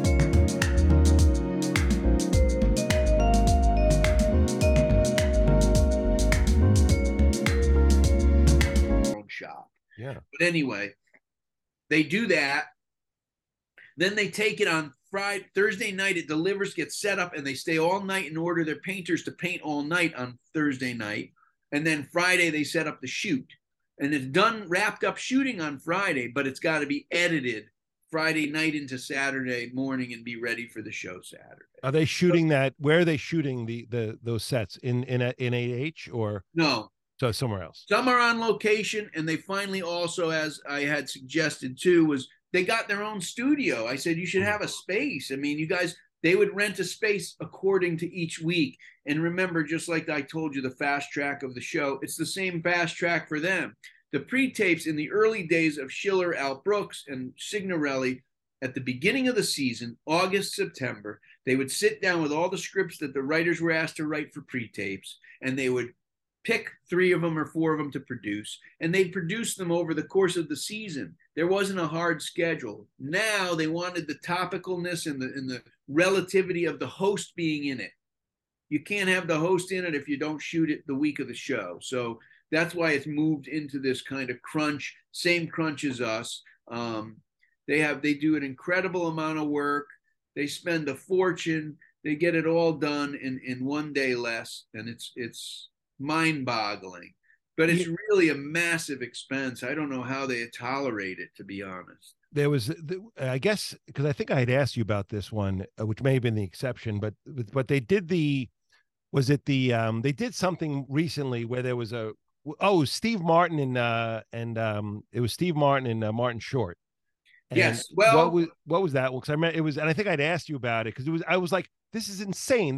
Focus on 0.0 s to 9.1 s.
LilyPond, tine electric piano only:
\new Staff \with { instrumentName = "Tine electric piano" } { \time 4/4 \key aes \mixolydian \tempo 4 = 105 <ges des' ees' f' bes'>4. <ges des' ees' f' bes'>16 r4. r16 <ges des' ees' f' c''>8 | <aes c' ees' ges' bes'>4. <aes c' ees' ges' bes'>16 r4. r16 <aes c' ees' ges' c''>8 | <aes c' ees' ges' bes'>4. <aes c' ees' ges' bes'>16 r4. r16 <aes c' ees' ges' c''>8 | <aes des' ees' f' bes'>4. <aes des' ees' f' bes'>16 r4. r16 <aes des' ees' f' des''>8 | }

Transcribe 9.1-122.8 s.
own shop. Yeah. But anyway, they do that. Then they take it on Friday, Thursday night. It delivers, gets set up, and they stay all night and order their painters to paint all night on Thursday night. And then Friday they set up the shoot and it's done wrapped up shooting on Friday, but it's got to be edited Friday night into Saturday morning and be ready for the show Saturday. Are they shooting that? Where are they shooting the the those sets in in in AH or no? So somewhere else. Some are on location, and they finally also, as I had suggested too, was they got their own studio. I said you should have a space. I mean, you guys they would rent a space according to each week. And remember, just like I told you, the fast track of the show, it's the same fast track for them. The pre tapes in the early days of Schiller, Al Brooks, and Signorelli at the beginning of the season, August, September, they would sit down with all the scripts that the writers were asked to write for pre tapes, and they would pick three of them or four of them to produce, and they'd produce them over the course of the season. There wasn't a hard schedule. Now they wanted the topicalness and the and the relativity of the host being in it. You can't have the host in it if you don't shoot it the week of the show. So that's why it's moved into this kind of crunch, same crunch as us. Um, they have they do an incredible amount of work. They spend a fortune. They get it all done in in one day less, and it's it's mind-boggling. But it's really a massive expense. I don't know how they tolerate it, to be honest. There was, I guess, because I think I had asked you about this one, uh, which may have been the exception, but but they did the, was it the um they did something recently where there was a oh Steve Martin and uh and um it was Steve Martin and uh, Martin Short. And yes. Well, what was what was that? Well, because I remember it was, and I think I'd asked you about it because it was. I was like, this is insane.